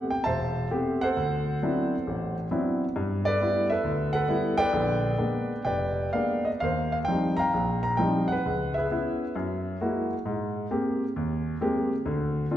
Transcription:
0.00 0.11 A3 soft
0.00 0.11 B3 soft
0.00 0.12 C4 soft
0.00 0.12 G4 medium
0.10 0.24 G5 medium
0.24 0.65 E1 medium
0.24 1.02 C5 medium
0.24 1.13 E5 medium
0.24 0.67 A5 medium
0.71 1.03 A3 medium
0.71 1.03 B3 soft
0.71 1.03 C4 soft
0.71 1.03 G4 medium
1.01 2.35 A4 medium
1.01 2.34 C5 medium
1.01 2.34 F#5 loud
1.17 1.56 D2 medium
1.63 1.94 F#3 medium
1.63 1.95 B3 soft
1.63 1.95 C4 medium
1.63 1.94 D4 soft
1.63 1.95 E4 medium
2.07 2.46 A1 medium
2.51 2.83 F#3 medium
2.51 2.83 B3 medium
2.51 2.83 C4 medium
2.51 2.84 D4 medium
2.51 2.83 E4 medium
2.96 3.35 G2 medium
3.25 3.70 A4 medium
3.25 3.70 B4 medium
3.25 3.67 D5 loud
3.41 3.72 G3 medium
3.41 3.72 A3 soft
3.41 3.73 B3 soft
3.41 3.72 E4 medium
3.70 4.13 A4 medium
3.70 4.14 B4 medium
3.70 4.11 E5 medium
3.84 4.23 D2 medium
4.13 4.70 A4 medium
4.13 4.58 B4 medium
4.13 4.60 F#5 medium
4.28 4.60 G3 medium
4.28 4.60 A3 soft
4.28 4.60 B3 medium
4.28 4.61 E4 medium
4.58 5.62 B4 medium
4.58 5.62 D5 medium
4.58 5.61 G5 loud
4.73 5.13 A#1 medium
4.73 5.13 D3 medium
5.17 5.51 G#3 soft
5.17 5.51 A#3 soft
5.17 5.52 B3 soft
5.17 5.52 D4 medium
5.64 6.07 F1 medium
5.64 6.58 B4 medium
5.64 6.59 D5 medium
5.64 6.42 G5 medium
6.13 6.48 G#3 soft
6.13 6.48 A#3 soft
6.13 6.48 B3 soft
6.13 6.49 D4 medium
6.13 6.44 F5 medium
6.45 6.50 D#5 medium
6.60 7.03 D#2 medium
6.60 7.52 A#4 medium
6.60 7.52 C5 medium
6.60 6.91 F5 medium
6.92 6.97 F5 medium
7.05 7.41 F3 soft
7.05 7.41 G3 soft
7.05 7.41 C4 soft
7.05 7.36 G5 medium
7.09 7.42 D#4 medium
7.37 8.27 F5 medium
7.37 7.96 G5 medium
7.37 7.81 A#5 medium
7.54 7.94 A#1 medium
7.83 7.98 A#5 medium
7.97 8.32 F3 medium
7.97 8.33 G3 medium
7.97 8.32 C4 soft
7.97 8.32 D#4 medium
7.97 8.27 G5 medium
8.28 8.72 F#5 medium
8.32 8.76 B4 medium
8.46 8.86 C#2 medium
8.74 10.08 G#4 medium
8.74 9.34 B4 medium
8.74 10.07 E5 medium
8.91 9.24 B3 medium
8.91 9.24 C#4 soft
8.91 9.24 E4 medium
9.36 9.75 F#2 medium
9.81 10.13 G#3 medium
9.81 10.13 A#3 medium
9.81 10.13 E4 medium
9.81 10.13 F#4 medium
10.25 10.65 G#2 medium
10.70 11.03 G#3 medium
10.70 11.03 A#3 soft
10.70 11.03 C4 medium
10.70 11.03 G4 medium
11.16 11.55 D#2 medium
11.61 11.92 G#3 medium
11.61 11.92 A#3 medium
11.61 11.92 C4 medium
11.61 11.92 G4 medium
12.05 12.45 D2 medium
12.05 12.45 D3 medium
12.51 12.56 C4 medium
12.51 12.56 D4 medium
12.51 12.56 F4 medium

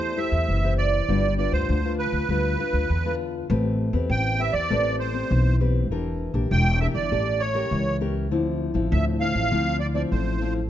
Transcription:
0.00 0.13 E2 medium
0.00 0.45 A3 medium
0.00 0.13 E4 medium
0.00 0.13 G4 medium
0.00 0.13 C5 medium
0.00 0.19 C5 medium
0.17 0.58 E4 medium
0.17 0.58 G4 medium
0.17 0.58 C5 medium
0.17 0.74 E5 medium
0.32 0.45 E2 medium
0.48 1.00 F#1 medium
0.48 1.05 E3 medium
0.64 1.04 E4 medium
0.64 1.04 G4 medium
0.64 1.04 C5 medium
0.78 1.34 D5 medium
1.09 1.47 G1 medium
1.09 1.66 G3 medium
1.09 1.26 D4 medium
1.09 1.27 F4 medium
1.09 1.27 B4 medium
1.38 1.79 D4 medium
1.38 1.79 F4 medium
1.38 1.79 B4 medium
1.38 1.52 D5 medium
1.52 1.66 D2 medium
1.52 1.95 C5 medium
1.69 2.07 D2 medium
1.69 2.26 D3 soft
1.85 2.25 D4 medium
1.85 2.25 F4 medium
1.85 2.25 B4 medium
1.99 3.15 B4 medium
2.12 2.26 D2 medium
2.29 2.55 D2 medium
2.29 2.87 G3 medium
2.29 2.55 D4 medium
2.29 2.55 F4 medium
2.29 2.55 B4 medium
2.59 2.87 D4 medium
2.59 2.87 F4 medium
2.59 2.88 B4 medium
2.73 2.86 D2 medium
2.90 3.41 E2 medium
2.90 3.47 D3 medium
3.05 3.45 D4 medium
3.05 3.46 F4 medium
3.05 3.46 B4 medium
3.50 3.88 A1 loud
3.50 4.07 A3 medium
3.50 3.90 C4 medium
3.50 3.90 G4 medium
3.50 3.90 B4 medium
3.93 4.07 E2 medium
3.93 4.34 C4 medium
3.93 4.34 G4 medium
3.93 4.35 B4 medium
4.10 4.48 A1 loud
4.10 4.67 E3 medium
4.10 4.41 G5 medium
4.39 4.65 C4 medium
4.39 4.65 G4 medium
4.39 4.65 B4 medium
4.39 4.54 E5 medium
4.53 4.67 E2 medium
4.53 4.96 D5 loud
4.70 5.22 A1 medium
4.70 5.28 A3 medium
4.70 5.11 C4 medium
4.70 5.11 G4 medium
4.70 5.11 B4 medium
4.99 5.56 C5 medium
5.14 5.55 C4 medium
5.14 5.55 G4 medium
5.31 5.91 B1 medium
5.31 5.88 E3 medium
5.60 5.86 C4 medium
5.60 5.86 G4 medium
5.60 5.86 B4 medium
5.91 6.29 E1 loud
5.91 6.48 E3 medium
5.91 6.31 D4 medium
5.91 6.31 G4 medium
5.91 6.32 A#4 medium
6.34 6.47 A#1 medium
6.34 6.75 D4 medium
6.34 6.76 G4 medium
6.34 6.76 A#4 medium
6.51 6.89 E1 loud
6.51 7.08 E3 medium
6.51 6.79 G5 loud
6.80 6.99 D4 medium
6.80 6.99 G4 medium
6.80 6.99 A#4 medium
6.80 6.87 E5 loud
6.94 7.08 G1 medium
6.94 7.42 D5 medium
7.11 7.62 A1 medium
7.11 7.68 A3 medium
7.11 7.40 C#4 medium
7.11 7.40 G4 medium
7.11 7.40 A#4 medium
7.40 7.97 C#5 medium
7.54 7.96 C#4 medium
7.54 7.96 G4 medium
7.54 7.96 A#4 medium
7.71 8.32 C#2 medium
7.71 8.29 E3 medium
8.01 8.26 C#4 medium
8.01 8.27 G4 medium
8.01 8.27 A#4 medium
8.31 8.70 D2 loud
8.31 8.89 D3 medium
8.31 8.72 F3 medium
8.31 8.72 C4 medium
8.31 8.72 E4 medium
8.74 8.88 A1 medium
8.74 9.16 F3 medium
8.74 9.16 C4 medium
8.74 9.16 E4 medium
8.91 9.30 D2 loud
8.91 9.49 A2 medium
8.91 9.05 E5 loud
9.20 9.46 F3 medium
9.20 9.46 C4 soft
9.20 9.47 E4 medium
9.20 9.77 F5 loud
9.35 9.48 A1 medium
9.51 10.03 D2 medium
9.51 10.09 D3 medium
9.51 9.80 F3 medium
9.51 9.80 C4 medium
9.51 9.80 E4 medium
9.80 9.87 D5 medium
9.94 10.36 F3 medium
9.94 10.36 C4 medium
9.94 10.36 E4 medium
9.94 10.02 D5 medium
10.12 10.69 A1 medium
10.12 10.69 A2 medium
10.12 10.54 C5 medium
10.41 10.59 F3 medium
10.41 10.59 C4 medium
10.41 10.60 E4 medium

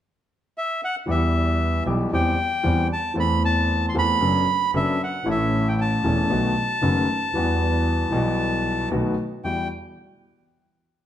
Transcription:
0.58 0.81 E5 medium
0.84 0.96 F#5 medium
1.07 1.82 E2 medium
1.07 1.83 E2 medium
1.07 1.83 E3 medium
1.07 1.82 G3 medium
1.07 1.83 B3 medium
1.07 1.83 G4 medium
1.07 1.84 E5 medium
1.86 2.08 B1 medium
1.86 2.08 B2 medium
1.86 2.08 E3 medium
1.86 2.09 G3 medium
1.86 2.08 B3 medium
1.86 2.09 G4 medium
2.12 2.34 E2 medium
2.12 2.35 E3 medium
2.12 2.35 G3 medium
2.12 2.35 C4 medium
2.12 2.35 G4 medium
2.12 2.88 G5 medium
2.63 2.86 E2 medium
2.63 2.87 E2 medium
2.63 2.86 E3 medium
2.63 2.86 G3 medium
2.63 2.86 C4 medium
2.63 2.86 G4 medium
2.93 3.16 A5 medium
3.14 3.91 E2 medium
3.14 3.91 E3 medium
3.14 3.91 A3 medium
3.14 3.91 C4 medium
3.14 3.92 A4 medium
3.20 3.43 B5 medium
3.45 3.86 A5 medium
3.89 3.96 C6 medium
3.94 4.17 E2 medium
3.94 4.17 E3 medium
3.94 4.17 A3 medium
3.94 4.17 C4 medium
3.94 4.17 A4 medium
3.94 4.71 B5 loud
4.21 4.43 F#1 medium
4.21 4.43 F#2 medium
4.21 4.43 F#3 medium
4.21 4.43 B3 medium
4.21 4.43 D4 medium
4.21 4.43 A4 medium
4.74 4.96 F#1 medium
4.74 4.96 F#2 medium
4.74 4.96 F#3 medium
4.74 4.96 B3 medium
4.74 4.96 D4 medium
4.74 4.96 A4 medium
4.74 5.02 E5 medium
5.03 5.28 F#5 medium
5.24 6.00 A1 medium
5.24 6.00 A2 medium
5.24 6.00 E3 medium
5.24 6.00 A3 medium
5.24 6.01 C#4 medium
5.24 6.02 A4 medium
5.31 5.69 E5 medium
5.68 5.80 G5 medium
5.81 8.89 A5 medium
6.04 6.26 E1 medium
6.04 6.26 E2 medium
6.04 6.26 E3 medium
6.04 6.26 A3 medium
6.04 6.26 C#4 medium
6.04 6.27 A4 medium
6.30 6.52 B1 medium
6.30 6.52 B2 medium
6.30 6.52 D#3 medium
6.30 6.52 A3 medium
6.30 6.52 B3 medium
6.30 6.52 F#4 medium
6.82 7.04 F#1 medium
6.82 7.04 F#2 medium
6.82 7.04 D#3 medium
6.82 7.05 A3 medium
6.82 7.04 B3 medium
6.82 7.04 F#4 medium
7.34 8.09 E2 medium
7.34 8.09 E3 medium
7.34 8.09 G3 soft
7.34 8.09 B3 medium
7.34 8.10 F#4 medium
8.10 8.87 B1 medium
8.10 8.88 B1 medium
8.10 8.87 B2 medium
8.10 8.86 E3 medium
8.10 8.87 G3 soft
8.10 8.88 B3 medium
8.15 8.88 F#4 medium
8.91 9.13 B1 medium
8.91 9.14 B1 medium
8.91 9.14 B2 medium
8.91 9.13 D#3 medium
8.91 9.13 A3 medium
8.91 9.14 B3 medium
8.91 9.14 F#4 medium
9.44 9.66 E2 soft
9.44 9.66 G3 soft
9.44 9.66 E4 soft
9.44 9.66 F#4 soft
9.44 9.68 G5 medium

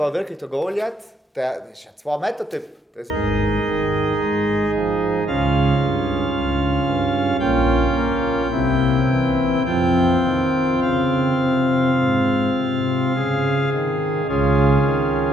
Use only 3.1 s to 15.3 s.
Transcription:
3.10 3.59 G#1 medium
3.10 3.59 G#2 medium
3.10 5.24 D#4 medium
3.10 5.24 G#4 medium
3.10 4.71 D#5 medium
3.68 4.13 D#3 medium
4.20 4.66 G#3 medium
4.75 5.20 F3 medium
5.28 5.73 C#2 medium
5.28 5.73 C#3 medium
5.28 7.37 C#4 medium
5.28 7.37 F4 medium
5.28 7.37 F5 medium
5.81 6.26 G2 medium
6.34 6.79 C#2 medium
6.86 7.32 G2 medium
7.40 7.87 A#1 medium
7.40 7.87 A#2 medium
7.40 8.47 C#4 medium
7.40 8.48 F4 medium
7.40 9.62 G5 loud
7.95 8.43 A#3 medium
8.51 9.00 C2 medium
8.51 9.00 C3 medium
8.51 9.63 C4 medium
8.51 9.63 E4 medium
9.09 9.58 E3 medium
9.66 10.17 F2 medium
9.66 10.16 F3 medium
9.66 13.13 C4 medium
9.66 13.13 F4 medium
9.66 10.80 G5 medium
10.25 10.75 D#3 medium
10.82 11.32 C#3 medium
10.82 13.70 F5 medium
11.40 11.90 C3 medium
11.99 12.50 G#2 medium
12.58 13.08 C3 medium
13.15 13.65 C#3 medium
13.15 14.27 G#4 medium
13.73 14.22 D#3 medium
14.29 14.78 C#2 medium
14.29 14.78 C#3 medium
14.29 15.33 C#4 soft
14.29 15.33 F4 soft
14.29 15.33 G#4 loud
14.86 15.33 D#3 medium

